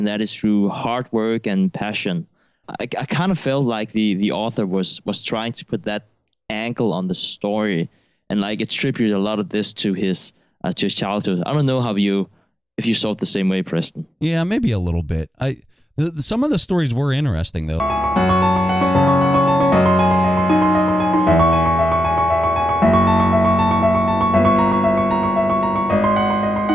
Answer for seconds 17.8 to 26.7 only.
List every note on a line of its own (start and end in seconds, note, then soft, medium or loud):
17.80 18.10 C#2 loud
17.80 18.17 E5 medium
17.80 17.90 G#5 medium
17.80 18.04 C#6 loud
17.90 18.10 G#5 medium
18.04 18.15 C#6 medium
18.16 19.69 F#2 medium
18.16 18.36 F#5 medium
18.29 18.50 C#6 loud
18.42 18.62 A5 medium
18.56 18.76 C#6 medium
18.69 18.89 F#5 medium
18.81 19.02 C#4 medium
18.81 19.02 C#6 medium
18.95 19.15 C#3 medium
18.95 19.15 A5 medium
19.07 19.28 C#6 medium
19.21 19.41 F#5 medium
19.34 19.54 C#4 medium
19.34 19.54 C#6 medium
19.48 19.68 A5 medium
19.60 19.73 C#4 medium
19.60 19.73 C#6 medium
19.72 21.23 F#2 medium
19.72 19.93 D#5 medium
19.86 20.06 C6 loud
19.99 20.20 G#5 medium
20.11 20.32 C6 medium
20.24 20.45 D#5 medium
20.37 20.58 C6 medium
20.49 20.70 D#4 medium
20.49 20.70 G#5 medium
20.62 20.83 C6 medium
20.75 20.96 D#5 medium
20.88 21.09 C6 medium
21.00 21.21 G#5 medium
21.13 21.27 D#4 medium
21.13 21.27 C6 medium
21.27 22.77 E2 medium
21.27 21.48 E5 medium
21.39 21.60 C#6 loud
21.53 21.73 G#5 medium
21.66 21.86 C#6 medium
21.79 21.99 E5 medium
21.92 22.12 C#6 medium
22.05 22.25 G#5 medium
22.18 22.38 C#6 medium
22.30 22.50 E5 medium
22.43 22.63 C#6 medium
22.56 22.76 G#5 medium
22.69 22.81 C#6 medium
22.82 24.30 F#1 loud
22.82 23.02 E5 medium
22.93 23.14 C#6 loud
23.07 23.27 A5 medium
23.20 23.40 C#6 medium
23.32 23.52 E5 medium
23.45 23.65 C#6 medium
23.59 23.78 A5 medium
23.71 23.91 C#6 medium
23.83 24.03 E5 medium
23.95 24.15 C#6 medium
24.08 24.28 A5 medium
24.21 24.33 C#6 medium
24.34 25.85 G1 medium
24.34 24.54 E5 medium
24.45 24.66 C#6 loud
24.58 24.79 A#5 medium
24.72 24.92 C#6 medium
24.84 25.05 E5 medium
24.97 25.18 C#6 medium
25.11 25.31 A#5 medium
25.23 25.44 C#6 medium
25.36 25.57 E5 medium
25.50 25.71 C#6 medium
25.63 25.84 A#5 medium
25.76 25.89 C#6 medium
25.90 26.75 G#1 medium
25.90 26.10 D#5 medium
26.04 26.24 C6 loud
26.16 26.37 F#5 medium
26.30 26.51 C6 medium
26.43 26.64 D#5 medium
26.56 26.75 C6 medium
26.69 26.75 D#4 medium
26.69 26.75 F#5 medium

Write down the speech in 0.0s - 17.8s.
and that is through hard work and passion. I, I kind of felt like the, the author was was trying to put that angle on the story and like attribute a lot of this to his uh, to his childhood. I don't know how you if you saw it the same way preston. Yeah maybe a little bit. I some of the stories were interesting though.